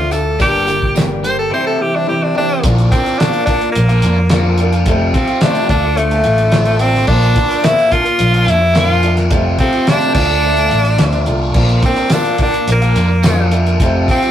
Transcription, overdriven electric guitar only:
Already playing: A3
0.12 D3 A3
0.40 G2 D3 G3
0.67 G2 D3
0.95 G2 D3
1.23 G2 D3
1.50 C3 E3 G3
1.79 C3 E3
2.06 C3 E3
2.35 C3 E3
2.63 A#2 D3 A#3 D4 F4
3.05 A#3 D4 F4
3.20 A#2 D3 A#3 D4 F4
3.47 D3 A#3 D4 F4
3.62 muted overdriven electric guitar stroke
3.88 A#3 D4 F4
4.02 D3 A#3 D4 F4
4.18 muted overdriven electric guitar stroke
4.30 A#2 D3 A#3 D4 F4
4.72 A#3 D4 F4
4.87 F2 C3 F3 A3 C4 F4
5.29 F3 A3 C4 F4
5.41 F2 C3 F3 A3 C4 F4
5.70 D3 A3 D4 F4
5.84 muted overdriven electric guitar stroke
6.12 A3 D4 F4
6.26 D3 A3 D4 F4
6.40 muted overdriven electric guitar stroke
6.53 D3 A3 D4 F4
6.96 A3 D4 F4
7.09 A#2 D3 A#3 D4 F4
7.50 A#3 D4 F4
7.63 A#2 D3 A#3 D4 F4
7.91 D3 A#3 D4 F4
8.04 muted overdriven electric guitar stroke
8.32 A#3 D4 F4
8.46 D3 A#3 D4 F4
8.60 muted overdriven electric guitar stroke
8.73 A#2 D3 A#3 D4 F4
9.15 A#3 D4 F4
9.29 F2 C3 F3 A3 C4 F4
9.72 F3 A3 C4 F4
9.87 F2 C3 F3 A3 C4 F4
10.14 D3 A3 D4 F4
10.29 muted overdriven electric guitar stroke
10.56 A3 D4 F4
10.71 D3 A3 D4 F4
10.85 muted overdriven electric guitar stroke
10.98 D3 A3 D4 F4
11.41 A3 D4 F4
11.54 A#2 D3 A#3 D4 F4
11.97 A#3 D4 F4
12.12 A#2 D3 A#3 D4 F4
12.40 D3 A#3 D4 F4
12.55 muted overdriven electric guitar stroke
12.82 A#3 D4 F4
12.95 D3 A#3 D4 F4
13.09 muted overdriven electric guitar stroke
13.23 A#2 D3 A#3 D4 F4
13.65 A#3 D4 F4
13.80 F2 C3 F3 A3 C4 F4
14.22 F3 A3 C4 F4

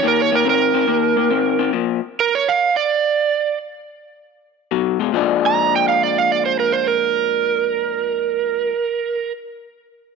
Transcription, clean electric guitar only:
0.03 D#3 A#3
0.32 D#3 A#3
0.45 D#3 C4
0.74 D#3 C4
0.87 D#3 A#3
1.16 D#3 A#3
1.30 D#3 C4
1.59 D#3 C4
1.73 A#2 F3
4.71 B2 F#3
4.99 B2 G#3
5.12 A#2 F3 G#3 D4

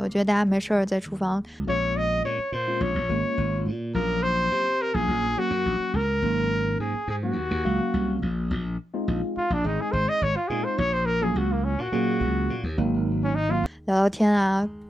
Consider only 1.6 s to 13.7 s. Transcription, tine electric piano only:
1.67 G#3 C4 C#4 F4
2.67 G#3 C4 C#4 F4
3.09 G#3 A#3 C#4 F4
3.95 F#3 A#3 C#4 F4
4.94 F#3 A#3 C#4 F4
5.37 F#3 A#3 C#4 F#4
6.22 F#3 A#3 C#4 D#4
7.23 F#3 A#3 C#4 D#4
7.65 F#3 A#3 C#4 F5
8.94 G#3 C4 D#4 F4
9.64 G#3 C4 D#4 G#4
10.50 G#3 C4 D#4 F4
11.21 F#3 A#3 C#4 F4
11.92 F#3 A#3 C#4 G#4
12.78 F#3 A#3 C4 D#4
13.49 F#3 A#3 C4 F4

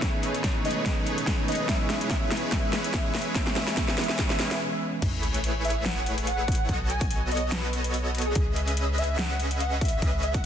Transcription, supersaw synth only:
0.02 A3 D#4 G#4 B4 C#5
0.65 A3 D#4 G#4 B4 C#5
0.86 A3 D#4
1.48 A3 D#4 G#4 B4 C#5
1.69 C#5
2.11 G#3 E4 G#4 C#5
2.52 G#3 E4 G#4
3.35 G#3 E4 G#4 C#5
3.56 G#3 E4 G#4 B4 C#5
3.77 G#3 E4 G#4 C#5
3.98 G#3 E4 G#4 B4 C#5
4.19 G#3 E4 G#4 C#5
4.39 G#3 E4 G#4 B4 C#5
5.02 A3 E4 G#4 B4 C#5
5.64 A3 E4 G#4 B4 C#5
6.69 B3 F#4 A4 C#5 D#5
7.31 B3 F#4 A4 C#5 D#5
8.36 C#4 G#4 B4 D#5 E5
8.98 C#4 G#4 B4 D#5 E5
10.02 C#4 G#4 B4 D#5 E5

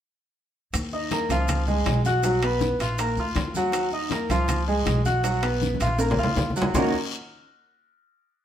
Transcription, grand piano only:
0.93 D#4 D#5 D#6
1.12 A#3 A#4 A#5
1.31 F3 F4 F5
1.68 G#3 G#4 G#5
2.06 F#4 F#5 F#6
2.25 F#3 F#4 F#5
2.43 B3 B4 B5
2.81 F4 F5 F6
3.00 A#3 A#4 A#5
3.19 F4 F5 F6
3.57 F#3 F#4 F#5
3.93 D#4 D#5 D#6
4.12 A#3 A#4 A#5
4.31 F3 F4 F5
4.68 G#3 G#4 G#5
5.06 F#4 F#5 F#6
5.24 F#3 F#4 F#5
5.42 B3 B4 B5
5.82 F4 F5 F6
6.00 A#3 A#4 A#5
6.19 F4 F5 F6
6.56 F#3 F#4 F#5
6.75 D#3 A#3 C#4 D#4 F#4 A#4

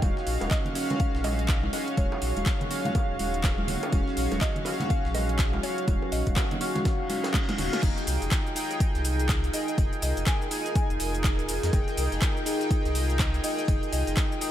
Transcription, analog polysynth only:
0.02 C#4 F#4 F5
0.75 C#4 F#4 F5
1.73 C#4 F#4 F5
1.97 C#4 F#4 F5
2.70 C#4 F#4 F5
3.92 C#4 F#4 F5
4.65 C#4 F#4 F5
5.63 C#4 F#4 F5
5.87 C#4 F#4 F5
6.61 C#4 F#4 F5
7.09 C#4 F#4 F5
7.58 C#4 F#4 F5
7.82 D#4 G#4 G5
8.55 D#4 G#4 G5
9.53 D#4 G#4 G5
9.77 D#4 G#4 G5
10.50 D#4 G#4 G#5
11.72 D#4 G#4 G5
12.46 D#4 G#4 G5
13.43 D#4 G#4 G5
13.67 D#4 G#4 G5
14.41 D#4 G#4 G5

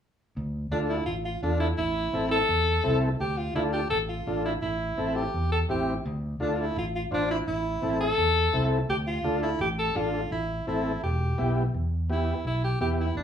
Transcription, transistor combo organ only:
0.72 D4 F4 A4
1.43 D4 F4 A4
2.13 C4 E4 A4
2.84 C4 E4 A4
3.55 D4 F4 A4
4.27 D4 F4 A4
4.98 C4 E4 A4
5.69 C4 E4 G4
6.40 D4 F4 A4
7.11 D4 F4 C5
7.82 C4 E4 A4
8.53 C4 E4 A4
9.24 D4 F4 A4
9.95 D4 F4 A4
10.67 C4 E4 A4
11.38 B3 E4 G4
12.09 B3 E4 G4
12.81 B3 E4 G4

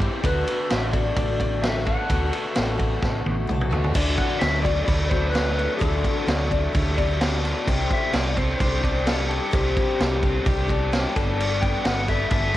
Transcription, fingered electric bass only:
0.24 D2
0.72 A1
1.17 A1
2.10 D2
2.57 A1
3.03 A1
3.26 A1
3.49 B1
3.72 D2
3.96 D2
4.42 D2
4.88 D2
5.82 D2
6.27 D2
6.75 D2
7.68 C2
8.14 C2
8.61 C2
9.53 C2
10.00 C2
10.46 C2
11.17 G1
11.85 G1
12.31 G1

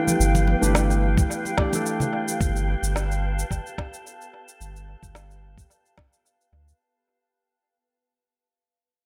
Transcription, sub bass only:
0.20 G1
0.62 G1
2.41 G1
2.83 G1
3.51 G1
4.61 G1
5.03 G1
6.52 D2

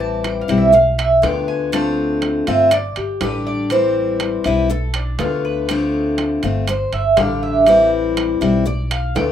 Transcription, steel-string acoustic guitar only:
Already playing: E3 G3 C4 E4
0.48 G3 C4 E4
0.72 muted steel-string acoustic guitar stroke
1.22 D3 A3 B3 F4
1.72 D3 A3 C4 F4
2.47 A3 C4 F4
2.72 muted steel-string acoustic guitar stroke
3.22 D3 G3 D4 G4
3.70 E3 G3 C4 E4
4.45 G3 C4 E4
4.70 muted steel-string acoustic guitar stroke
5.19 D3 A3 B3 F4
5.69 D3 A3 C4 F4
6.43 A3 C4 F4
6.68 muted steel-string acoustic guitar stroke
7.17 D3 G3 D4 G4
7.67 E3 G3 C4 E4
8.41 G3 C4 E4
8.66 muted steel-string acoustic guitar stroke
9.15 D3 A3 B3 F4

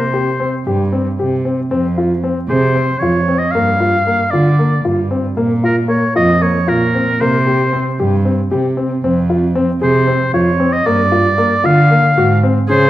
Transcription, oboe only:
Already playing: C5
2.50 C5
2.99 C#5
3.39 D#5
3.51 F5
4.31 D5
5.65 A#4
5.89 C#5
6.16 D#5
6.43 C#5
6.69 A#4
7.21 C5
9.83 C5
10.34 C#5
10.73 D#5
10.87 D5
11.66 F5
12.69 C5

